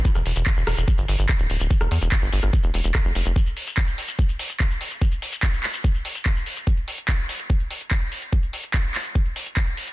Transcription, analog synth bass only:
\new Staff \with { instrumentName = "Analog synth bass" } { \clef bass \time 4/4 \key e \phrygian \tempo 4 = 145 r16 e,,16 e,,16 e,,16 r16 e,,16 e,,16 e,,16 r16 g,,16 g,,16 g,,16 r16 d,,16 d,,16 d,,16 | r16 e,,16 e,16 e,,16 r16 g,,16 g,,16 g,,16 r16 e,,16 e,,16 e,,16 r16 f,,16 f,,16 f,,16 | r1 | r1 |
r1 | r1 | }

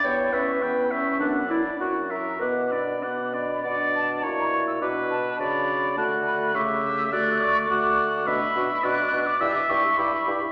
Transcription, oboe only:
\new Staff \with { instrumentName = "Oboe" } { \time 2/4 \key b \minor \tempo 4 = 104 g''8 e''8 g''8 e''8 | fis''8 d''8 fis''8 e''8 | fis''8 d''8 fis''8 d''8 | d''4 cis''4 |
b'4 d''4 | fis''4 e''4 | d''4 fis''4 | e''4 d''4 |
e''4 e''8 r8 | }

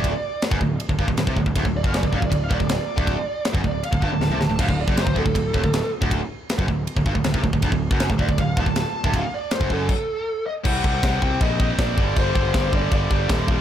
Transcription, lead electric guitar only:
\new Staff \with { instrumentName = "Lead electric guitar" } { \time 4/4 \tempo 4 = 158 d''4 r2. | r8 d''16 f''16 d''16 d''16 f''16 d''16 d''16 f''16 d''8 d''4~ | d''4 r8 d''8 f''8 a''4. | f''8 d''8 c''8 a'2 r8 |
r1 | r4. d''8 f''8 a''4. | f''8 d''8 c''8 a'2 ees''8 | fis''4. g''8 ees''8 ees''8 d''4 |
c''4. d''8 d''4 r4 | }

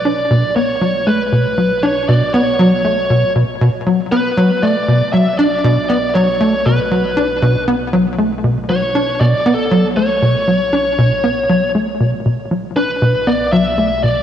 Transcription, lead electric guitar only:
\new Staff \with { instrumentName = "Lead electric guitar" } { \time 4/4 \key b \minor \tempo 4 = 118 d''4 cis''4 b'4. cis''8 | d''8 cis''2 r4. | b'4 d''4 e''8 d''4 d''8 | cis''4 b'2 r4 |
r4 cis''4 \tuplet 3/2 { d''4 a'8~ } a'8 cis''8~ | cis''2. r4 | r4 b'4 d''8 e''4 d''8 | }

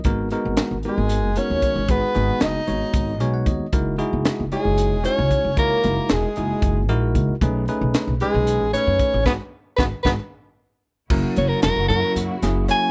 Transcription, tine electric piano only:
\new Staff \with { instrumentName = "Tine electric piano" } { \time 7/8 \key fis \mixolydian \tempo 4 = 114 << { r2. r8 | r2 r8 gis''16 fis''16 dis''8 | r2. r8 | r2. r8 |
r2. r8 | <dis' fis' gis'>8 r8 <dis' fis' gis'>8 <dis' fis' gis'>8 r4. | r2. r8 | } \\ { <gis b dis' fis' ais'>8 <gis b dis' fis' ais'>4 <gis b dis' fis' ais'>4 <gis b dis' fis' ais'>4 | <gis b dis' fis' gis'>8 <gis b dis' fis' gis'>4 <gis b dis' fis' cis''>4 <gis b dis' fis' cis''>4 | <gis dis' e' fis' ais'>8 <gis dis' e' fis' gis'>4 <gis dis' e' fis' cis''>4 <gis dis' e' fis' cis''>4 | <gis dis' e' fis' cis''>8 <gis dis' e' fis' ais'>4 <gis dis' e' fis' gis'>4 <gis dis' e' fis' ais'>4 |
<a cis' dis' gis' b'>8 <a cis' dis' gis' b'>4 <gis cis' dis' gis' b'>4 <a cis' dis' gis' b'>4 | r2. r8 | <fis ais cis' e' ais'>4. <fis ais cis' e' ais'>4 <fis ais cis' e' gis'>8 <fis ais cis' e' cis''>8 | } >> }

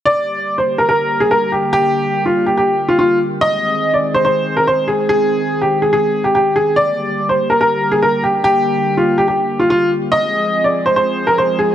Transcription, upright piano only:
\new Staff \with { instrumentName = "Upright piano" } { \time 4/4 \key g \phrygian \tempo 4 = 143 d''4~ d''16 c''8 bes'16 bes'8. aes'16 bes'8 g'8 | g'4~ g'16 f'8 g'16 g'8. f'16 f'8 r8 | ees''4~ ees''16 d''8 c''16 c''8. bes'16 c''8 aes'8 | aes'4~ aes'16 g'8 aes'16 aes'8. g'16 g'8 aes'8 |
d''4~ d''16 c''8 bes'16 bes'8. aes'16 bes'8 g'8 | g'4~ g'16 f'8 g'16 g'8. f'16 f'8 r8 | ees''4~ ees''16 d''8 c''16 c''8. bes'16 c''8 aes'8 | }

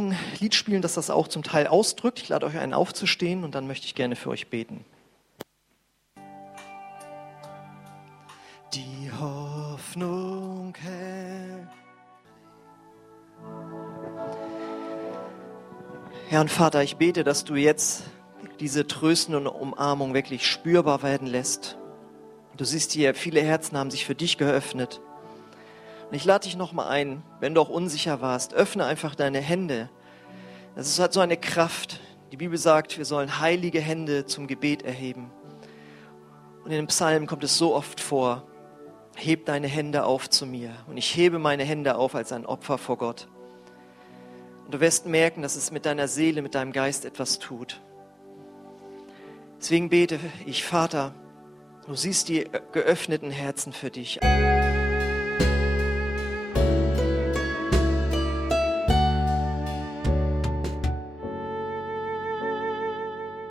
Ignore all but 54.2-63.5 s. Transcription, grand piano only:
<<
  \new Staff \with { instrumentName = "Grand piano" } { \time 6/8 \key fis \minor \tempo 4. = 51 << { r2. | r2. | r2 a''8 fis''8 | r2. | } \\ { <gis cis' fis' b'>4 r8 <gis cis' fis' b'>4 r8 | <a e' fis' cis''>4 r8 <a e' fis' e''>4 r8 | <a d' fis' d''>4 r8 <a d' fis' cis''>4 r8 | <a cis' fis' cis''>4 r8 <a cis' fis' cis''>4 r8 | } >> }
  \new Staff \with { instrumentName = "Grand piano" } { \clef bass \time 6/8 \key fis \minor <cis, cis>2. | <cis, cis>2. | <d, d>2. | <fis,, fis,>2. | }
>>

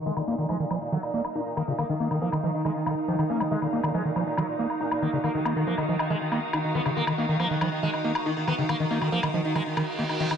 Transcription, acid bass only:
\new Staff \with { instrumentName = "Acid bass" } { \clef bass \time 4/4 \key ees \minor \tempo 4 = 139 ees16 ees16 bes16 ees16 f16 ees16 f16 r16 ees16 r16 bes16 r16 ees'16 r16 ees16 des16 | ees16 ees16 bes16 ees16 f16 ees16 f16 r16 ees16 r16 ees16 r16 f16 ees16 bes16 des16 | ees16 ees16 bes16 ees16 f16 ees16 f16 r16 ees16 r16 bes16 r16 ees'16 r16 ees16 des16 | ees16 ees16 bes16 ees16 f16 ees16 f16 r16 ees16 r16 bes16 r16 ees'16 r16 ees16 des16 |
ees16 ees16 bes16 ees16 f16 ees16 f16 r16 ees16 r16 bes16 r16 ees'16 r16 ees16 des16 | ees16 ees16 bes16 ees16 f16 ees16 f16 r16 ees16 r16 ees16 r16 bes16 r16 ees16 ees16 | }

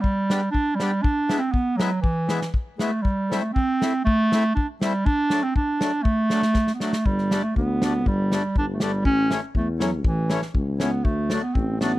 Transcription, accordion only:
\new Staff \with { instrumentName = "Accordion" } { \time 2/4 \key g \major \tempo 4 = 120 r8 <b d' g'>8 r8 <b d' g'>8 | r8 <gis b e'>8 r8 <gis b e'>8 | r8 <gis b e'>8 r8 <gis b e'>8 | r8 <a c' e'>8 r8 <a c' e'>8 |
r8 <a c' e'>8 r8 <a c' e'>8 | r8 <fis a d'>8 r8 <fis a d'>8 | r8 <fis a d'>8 r8 <fis a d'>8 | r8 <g a d'>8 r8 <g a d'>8 |
r8 <g a d'>8 r8 <g a d'>8 | r8 <e a cis'>8 r8 <e a cis'>8 | r8 <e a cis'>8 r8 <e a cis'>8 | r8 <fis a d'>8 r8 <fis a d'>8 | }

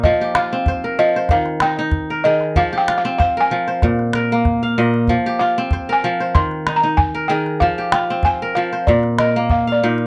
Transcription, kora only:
<<
  \new Staff \with { instrumentName = "Kora" } { \time 4/4 \key f \minor \tempo 4 = 95 ees'16 g'16 f'8 c''16 bes'8 c''8 r16 ees'8. bes'16 aes'8~ | aes'16 g'16 f'8 c''16 bes'8 c''8 r16 bes'8. f''16 ees''8~ | ees''16 g'16 f'8 c''16 bes'8 c''8 r16 ees'8. bes'16 aes'8~ | aes'16 g'16 f'8 c''16 bes'8 c''8 r16 bes'8. f''16 ees'8 | }
  \new Staff \with { instrumentName = "Kora" } { \clef bass \time 4/4 \key f \minor f8 r16 c'8 r16 f8 ees8 r16 ees'8 r16 ees8 | f8 r16 c'8 r16 f8 bes,8 r16 bes8 r16 bes,8 | f8 r16 c'8 r16 f8 ees8 r16 ees'8 r16 ees8 | f8 r16 c'8 r16 f8 bes,8 r16 bes8 r16 bes,8 | }
>>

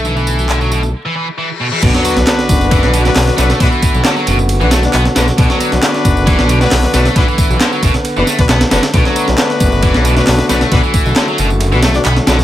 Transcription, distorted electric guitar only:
\new Staff \with { instrumentName = "Distorted electric guitar" } { \clef bass \time 4/4 \key b \minor \tempo 4 = 135 e16 e8. d16 fis16 b,16 r8 e16 e16 r16 e16 r16 b,16 e16 | b,16 fis16 fis16 r4 r16 e8 b,16 a,16 r8 a8 | e16 e8. d16 fis16 b,16 r8 e16 a16 r16 b16 r16 d16 r16 | b,16 fis16 fis16 r4 r16 e8 b,16 a,16 r8 a8 |
e16 e8. d16 fis16 b,16 r8 e16 a16 r16 b16 r16 d16 r16 | b,16 fis16 fis16 r4 r16 e8 b,16 a,16 r8 a8 | e16 e8. d16 fis16 b,16 r8 e16 a16 r16 b16 r16 d16 r16 | }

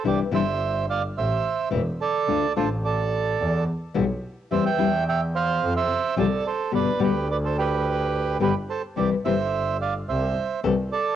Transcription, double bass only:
\new Staff \with { instrumentName = "Double bass" } { \clef bass \time 4/4 \key c \major \tempo 4 = 108 c,8 g,,4. a,,8 r8 e,,8 r8 | d,8 a,,4. e,8 r8 b,,8 r8 | e,8 e,4. f,8 r8 c,8 r8 | g,,8 d,2~ d,8 g,,8 r8 |
c,8 g,,4. c,8 r8 c,8 r8 | }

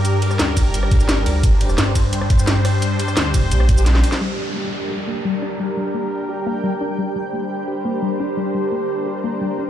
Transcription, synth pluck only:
\new Staff \with { instrumentName = "Synth pluck" } { \time 4/4 \key g \minor \tempo 4 = 173 r1 | r1 | r1 | g8 g8 bes8 r8 g'8 bes8 g8 d'8 |
g8 g8 bes8 r8 g'8 bes8 g8 d'8 | g8 g8 bes8 r8 g'8 bes8 g8 d'8 | g8 g8 bes8 r8 g'8 bes8 g8 d'8 | }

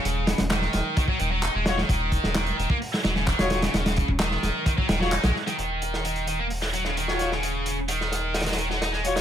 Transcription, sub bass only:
\new Staff \with { instrumentName = "Sub bass" } { \clef bass \time 4/4 \key ees \minor \tempo 4 = 130 ees,,8 r16 ees,,8 r16 ees,,16 r8. ees,,8 r16 ees,,8 r16 | ees,,8 r16 ees,,8 r16 ees,,16 r8. ees,,8 r16 ees,,8 r16 | ees,,8 r16 ees,,8 r16 ees,,16 r8. ees,,8 r16 bes,,16 r8 | ees,,1~ |
ees,,1 | }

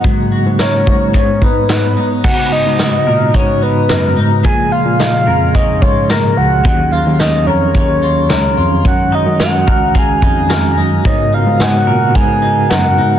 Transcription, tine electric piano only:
\new Staff \with { instrumentName = "Tine electric piano" } { \clef bass \time 4/4 \key gis \dorian \tempo 4 = 109 gis,8. gis,8. gis,8 gis,8 gis,4 r8 | gis,8. gis,8. ais,8 gis,4 fis,8 gis,8 | ais,8. ais,8. eis,4 gis,4 cis,8 | dis,8. dis,8. eis,8 dis,4 cis,8 eis,8 |
fis,8. fis,8. cis,4 eis,4 fis,8 | gis,8. gis,8. ais,8 gis,4 fis,8 gis,8 | }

